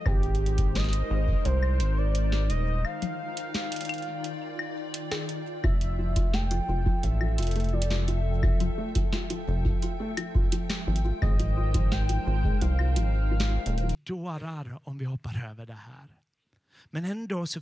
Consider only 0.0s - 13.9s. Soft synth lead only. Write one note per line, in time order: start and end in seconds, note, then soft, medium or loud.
0.06 0.77 G4 loud
0.76 1.47 D#5 loud
1.45 1.99 C5 loud
1.98 2.49 D5 loud
2.50 2.86 D#5 loud
2.85 4.94 F5 loud
5.64 6.35 E5 loud
6.34 7.05 G5 loud
7.03 7.75 E5 loud
7.73 8.10 D5 loud
8.08 9.47 E5 loud
11.22 11.93 D#5 loud
11.92 12.63 G5 loud
12.61 13.95 F5 loud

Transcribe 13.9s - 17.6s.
dårar om vi hoppar över det här. Men ändå så